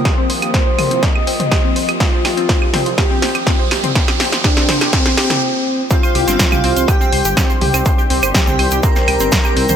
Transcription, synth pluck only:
\new Staff \with { instrumentName = "Synth pluck" } { \time 4/4 \key c \minor \tempo 4 = 123 g'16 c'16 c''16 g'16 c'16 c''16 g'16 c'16 c''16 g'16 c'16 c''16 g'16 c'16 c''16 g'16 | c'16 c''16 g'16 c'16 c''16 g'16 c'16 c''16 g'16 c'16 c''16 g'16 c'16 c''16 g'16 c'16 | c''16 g'16 c'16 c''16 g'16 c'16 c''16 g'16 c'16 c''16 g'16 g'16 r4 | <c' c''>16 <c'' c'''>16 <g' g''>16 <c' c''>16 <c'' c'''>16 <g' g''>16 <c' c''>16 <c'' c'''>16 <g' g''>16 <c' c''>16 <c'' c'''>16 <g' g''>16 <c' c''>16 <c'' c'''>16 <g' g''>16 <c' c''>16 |
<c'' c'''>16 <g' g''>16 <c' c''>16 <c'' c'''>16 <g' g''>16 <c' c''>16 <c'' c'''>16 <g' g''>16 <c' c''>16 <c'' c'''>16 <g' g''>16 <c' c''>16 <c'' c'''>16 <g' g''>16 <c' c''>16 <c'' c'''>16 | }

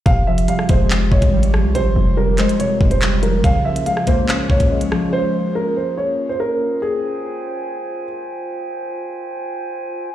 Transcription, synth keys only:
\new Staff \with { instrumentName = "Synth keys" } { \clef bass \time 4/4 \key f \minor \tempo 4 = 142 c8 f8 g8 aes8 c8 aes8 g8 f8 | c8 f8 g8 aes8 c8 aes8 g8 f8 | des8 f8 aes8 bes8 des'8 bes8 aes8 f8~ | f2 r2 |
r1 | r1 | }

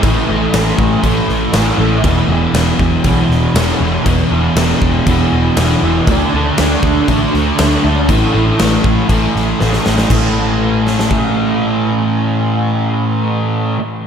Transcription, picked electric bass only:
\new Staff \with { instrumentName = "Picked electric bass" } { \clef bass \time 4/4 \key e \dorian \tempo 4 = 119 a,,8 a,,8 a,,8 a,,8 a,,8 a,,8 a,,8 a,,8 | e,,8 e,,8 e,,8 e,,8 b,,8 e,,8 e,,8 e,,8 | e,,8 e,,8 e,,8 e,,8 e,,8 e,,8 e,,8 e,,8 | d,8 d,8 d,8 d,8 a,,8 d,8 d,8 d,8 |
a,,8 a,,8 a,,8 a,,8 a,,8 a,,8 a,,8 a,,8 | a,,1~ | a,,1 | }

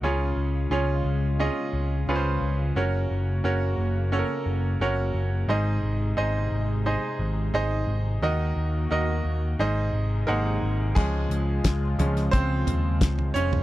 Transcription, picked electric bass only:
\new Staff \with { instrumentName = "Picked electric bass" } { \clef bass \time 4/4 \key des \major \tempo 4 = 88 des,8 des,8 des,8 des,8. r16 des,8 des,8 des,8 | ges,,8 ges,,8 ges,,8 ges,,8. r16 ges,,8 ges,,8 ges,,8 | aes,,8 aes,,8 aes,,8 aes,,8. r16 aes,,8 aes,,8 aes,,8 | ees,8 ees,8 ees,8 ees,8 aes,,8 aes,,8 aes,,8 aes,,8 |
des,8 des,8 des,8 des,8 des,8 ees,8 des,8 f,,8 | }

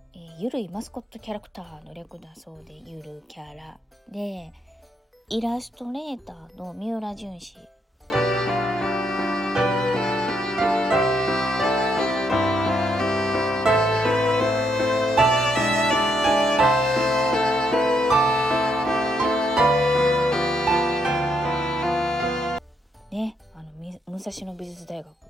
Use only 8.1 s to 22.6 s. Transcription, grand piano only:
\new Staff \with { instrumentName = "Grand piano" } { \time 4/4 \key g \mixolydian \tempo 4 = 83 << { <g' b' d''>2 <b' d'' g''>4. f''8 | <g' c'' e''>4 d''4 <e' g' c''>4 r4 | \key a \minor <a' c'' e''>2 <d'' e'' a''>4. gis''8 | <c'' e'' a''>2 <a'' d'''>4. c'''8 |
<d'' f'' b''>4. a''8 g''4. f''8 | } \\ { b,,8 <g d' f'>8 <g d' f'>8 <g d' f'>8 b,,8 <g d' f'>8 <g d' f'>8 <g d' f'>8 | c,8 <g c' e'>8 <g c' e'>8 <g c' e'>8 g,8 <g c' e'>8 <g c' e'>8 <g c' e'>8 | a,,8 <a c' e'>8 <a c' e'>8 <a c' e'>8 b,,8 <gis d' e'>8 <gis d' e'>8 <gis d' e'>8 | c,8 <a c' e'>8 <a c' e'>8 <a c' e'>8 c,8 <a c' e'>8 <a c' e'>8 <a c' e'>8 |
d,8 <f b f'>8 <f b f'>8 <f b f'>8 d,8 <f b f'>8 <f b f'>8 <f b f'>8 | } >> }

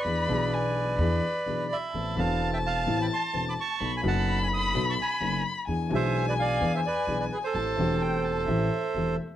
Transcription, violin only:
\new Staff \with { instrumentName = "Violin" } { \time 4/4 \key a \minor \tempo 4 = 128 b''4 gis''4 b''4. r8 | a''1 | b''1 | gis''1 |
a''4 g''8 a''8 e''4. r8 | }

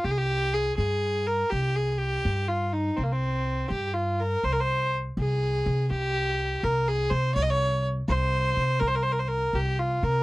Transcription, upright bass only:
\new Staff \with { instrumentName = "Upright bass" } { \clef bass \time 6/8 \tempo 4. = 82 c,4. g,4. | c,4. g,4. | c,4. g,4. | c,4. c,4 c8 |
c,4. c,4 c8 | c,4. c,4 c8 | c,4. c,4 c8 | }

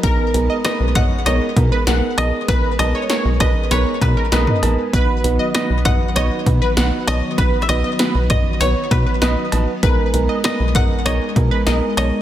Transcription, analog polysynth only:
\new Staff \with { instrumentName = "Analog polysynth" } { \time 4/4 \key gis \minor \tempo 4 = 98 ais'8 r16 dis''16 b'8 dis''16 r16 cis''16 r8 b'16 fis''16 r16 dis''16 r16 | b'8 r16 cis''16 cis''8 b'16 r16 b'16 r8 ais'16 dis''8. r16 | b'8 r16 dis''16 b'8 dis''16 r16 cis''16 r8 b'16 fis''16 r16 dis''16 r16 | b'8 r16 dis''16 b'8 dis''16 r16 cis''16 r8 b'16 dis''8. r16 |
b'8 r16 dis''16 b'8 dis''16 r16 cis''16 r8 b'16 dis''16 r16 cis''16 r16 | }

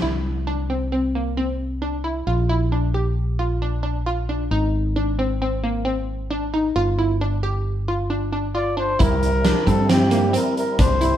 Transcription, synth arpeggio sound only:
\new Staff \with { instrumentName = "Synth arpeggio sound" } { \time 5/4 \key c \mixolydian \tempo 4 = 134 e'4 d'8 c'8 c'8 bes8 c'4 d'8 e'8 | f'8 e'8 d'8 g'4 f'8 d'8 d'8 f'8 d'8 | ees'4 d'8 c'8 c'8 bes8 c'4 d'8 ees'8 | f'8 e'8 d'8 g'4 f'8 d'8 d'8 f'8 d'8 |
e'4 d'8 c'8 c'8 bes8 c'4 d'8 e'8 | }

